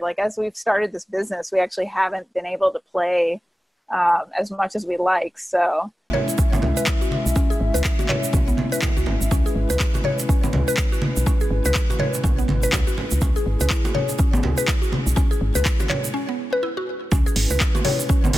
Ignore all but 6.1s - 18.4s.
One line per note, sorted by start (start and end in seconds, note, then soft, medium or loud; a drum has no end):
6.10 16.10 G#3 medium
6.10 16.10 C#4 medium
6.10 16.10 E4 medium
6.10 6.27 C#5 loud
6.10 9.30 E5 medium
6.10 mid tom medium
6.14 low conga loud
6.28 muted conga soft
6.28 shaker medium
6.38 6.51 C#4 loud
6.38 kick loud
6.38 shaker medium
6.52 6.60 G#1 loud
6.52 6.62 B3 medium
6.52 high conga loud
6.52 shaker soft
6.62 6.73 C#2 medium
6.62 mid tom medium
6.62 muted conga soft
6.62 high conga medium
6.62 low conga medium
6.77 6.86 B4 loud
6.77 shaker medium
6.86 7.00 E4 medium
6.86 kick loud
6.86 clap loud
6.86 muted conga soft
6.86 shaker medium
7.01 7.10 F#4 medium
7.01 shaker soft
7.11 mid tom medium
7.11 muted conga soft
7.11 high conga medium
7.26 7.33 B1 medium
7.26 shaker medium
7.36 7.49 C#4 loud
7.36 kick loud
7.36 muted conga soft
7.36 shaker medium
7.50 7.59 G#4 medium
7.50 shaker soft
7.61 7.70 G#1 loud
7.74 7.81 C#2 medium
7.74 7.83 B4 loud
7.74 muted conga soft
7.74 shaker medium
7.84 7.98 E4 medium
7.84 kick loud
7.84 clap loud
7.84 shaker medium
7.99 8.08 F#4 medium
7.99 muted conga soft
7.99 high conga medium
7.99 shaker soft
8.09 8.22 C#5 loud
8.09 clap medium
8.09 mid tom medium
8.09 low conga medium
8.24 muted conga soft
8.24 shaker medium
8.33 8.52 B1 medium
8.33 8.46 C#4 loud
8.33 kick loud
8.33 mid tom medium
8.33 high conga loud
8.33 low conga medium
8.33 shaker medium
8.48 8.57 B3 medium
8.48 shaker soft
8.57 mid tom medium
8.57 muted conga soft
8.57 high conga medium
8.72 8.81 B4 loud
8.72 shaker medium
8.82 8.95 E4 medium
8.82 kick loud
8.82 clap loud
8.82 muted conga soft
8.82 high conga medium
8.82 low conga medium
8.82 shaker medium
8.97 9.04 C#2 medium
8.97 9.06 F#4 medium
8.97 shaker soft
9.06 9.17 G#1 medium
9.06 muted conga soft
9.06 high conga medium
9.06 low conga medium
9.21 9.28 G#1 medium
9.21 shaker medium
9.31 9.41 C#2 loud
9.31 9.44 C#4 loud
9.31 13.20 B4 medium
9.31 kick loud
9.31 muted conga medium
9.31 shaker medium
9.46 9.55 G#4 medium
9.46 shaker soft
9.55 9.65 G#1 loud
9.70 9.77 C#2 medium
9.70 9.79 B4 loud
9.70 muted conga soft
9.70 shaker medium
9.79 9.93 E4 medium
9.79 kick loud
9.79 clap loud
9.79 shaker medium
9.94 10.03 F#4 medium
9.94 muted conga medium
9.94 high conga medium
9.94 shaker soft
10.04 10.18 C#5 loud
10.04 mid tom medium
10.04 low conga medium
10.19 muted conga soft
10.19 shaker medium
10.29 10.42 C#4 loud
10.29 kick loud
10.29 shaker medium
10.43 10.50 G#1 loud
10.43 10.52 B3 medium
10.43 high conga loud
10.43 shaker soft
10.53 10.63 C#2 medium
10.53 mid tom medium
10.53 muted conga soft
10.53 high conga medium
10.53 low conga medium
10.68 10.77 B4 loud
10.68 shaker medium
10.77 10.91 E4 medium
10.77 kick loud
10.77 clap loud
10.77 muted conga soft
10.77 shaker medium
10.92 11.01 F#4 medium
10.92 shaker soft
11.02 mid tom medium
11.02 muted conga soft
11.02 high conga medium
11.17 11.23 B1 medium
11.17 shaker medium
11.26 11.39 C#4 loud
11.26 kick loud
11.26 muted conga medium
11.26 shaker medium
11.41 11.50 G#4 medium
11.41 shaker soft
11.51 11.61 G#1 loud
11.65 11.72 C#2 medium
11.65 11.74 B4 loud
11.65 muted conga soft
11.65 shaker medium
11.74 11.88 E4 medium
11.74 kick loud
11.74 clap loud
11.74 shaker medium
11.90 11.99 F#4 medium
11.90 muted conga soft
11.90 high conga medium
11.90 shaker soft
11.99 12.13 C#5 loud
11.99 mid tom medium
11.99 low conga loud
12.14 muted conga soft
12.14 shaker medium
12.24 12.42 B1 medium
12.24 12.37 C#4 loud
12.24 kick loud
12.24 mid tom medium
12.24 high conga loud
12.24 low conga medium
12.24 shaker medium
12.39 12.47 B3 medium
12.39 shaker soft
12.48 12.67 G#1 medium
12.48 mid tom loud
12.48 muted conga soft
12.48 high conga medium
12.63 12.72 B4 loud
12.63 shaker medium
12.72 12.83 C#2 medium
12.72 12.86 E4 medium
12.72 kick loud
12.72 clap loud
12.72 muted conga soft
12.72 high conga medium
12.72 low conga medium
12.72 shaker medium
12.87 12.96 F#4 medium
12.87 shaker soft
12.97 muted conga soft
12.97 high conga medium
12.97 low conga medium
13.11 13.19 C#2 medium
13.11 shaker medium
13.21 13.32 C#2 loud
13.21 13.35 C#4 loud
13.21 16.14 G#4 medium
13.21 kick loud
13.21 muted conga medium
13.21 shaker medium
13.36 13.45 G#4 medium
13.36 shaker soft
13.46 13.56 G#1 loud
13.61 13.67 C#2 medium
13.61 13.69 B4 loud
13.61 muted conga soft
13.61 shaker medium
13.70 13.83 E4 medium
13.70 kick loud
13.70 clap loud
13.70 shaker medium
13.84 13.94 F#4 medium
13.84 muted conga medium
13.84 high conga medium
13.84 shaker soft
13.94 14.08 C#5 loud
13.94 mid tom medium
13.94 low conga medium
14.09 muted conga soft
14.09 shaker medium
14.19 14.32 C#4 loud
14.19 kick loud
14.19 shaker medium
14.33 14.40 G#1 loud
14.33 14.42 B3 medium
14.33 high conga loud
14.33 shaker soft
14.43 14.53 C#2 medium
14.43 mid tom medium
14.43 muted conga soft
14.43 high conga medium
14.43 low conga loud
14.58 14.67 B4 loud
14.58 shaker medium
14.67 14.81 E4 medium
14.67 kick loud
14.67 clap loud
14.67 muted conga soft
14.67 shaker medium
14.82 14.91 F#4 medium
14.82 shaker soft
14.92 mid tom loud
14.92 muted conga medium
14.92 high conga medium
15.06 15.13 B1 medium
15.06 shaker medium
15.16 15.29 C#4 loud
15.16 kick loud
15.16 muted conga medium
15.16 shaker medium
15.31 15.40 G#4 medium
15.31 shaker soft
15.41 15.51 G#1 loud
15.55 15.62 C#2 medium
15.55 15.64 B4 loud
15.55 muted conga soft
15.55 shaker medium
15.65 15.78 E4 medium
15.65 kick loud
15.65 clap medium
15.65 shaker medium
15.80 15.89 F#4 medium
15.80 muted conga medium
15.80 high conga medium
15.80 shaker soft
15.89 16.03 C#5 loud
15.89 clap medium
15.89 mid tom medium
15.89 low conga loud
16.04 muted conga soft
16.04 shaker medium
16.14 16.27 C#4 loud
16.29 16.38 B3 medium
16.53 16.62 B4 loud
16.63 16.76 E4 medium
16.77 16.86 F#4 medium
17.12 17.22 C#2 loud
17.12 18.37 G#3 medium
17.12 17.25 C#4 loud
17.12 18.37 C#4 medium
17.12 18.37 E4 medium
17.12 18.37 B4 medium
17.12 kick loud
17.12 muted conga medium
17.12 shaker medium
17.26 17.35 G#4 medium
17.26 shaker soft
17.36 17.46 G#1 loud
17.36 open hi-hat medium
17.50 17.57 C#2 medium
17.50 17.60 B4 loud
17.50 muted conga soft
17.50 shaker medium
17.60 17.74 E4 medium
17.60 kick loud
17.60 clap loud
17.60 shaker medium
17.75 17.84 F#4 medium
17.75 muted conga medium
17.75 high conga medium
17.75 shaker soft
17.85 17.98 C#5 loud
17.85 open hi-hat medium
17.85 mid tom medium
17.85 low conga loud
17.99 muted conga soft
17.99 shaker medium
18.09 18.22 C#4 loud
18.09 kick loud
18.09 shaker medium
18.24 18.30 G#1 loud
18.24 18.33 B3 medium
18.24 high conga loud
18.24 shaker soft
18.33 18.37 C#2 medium
18.33 open hi-hat medium
18.33 mid tom medium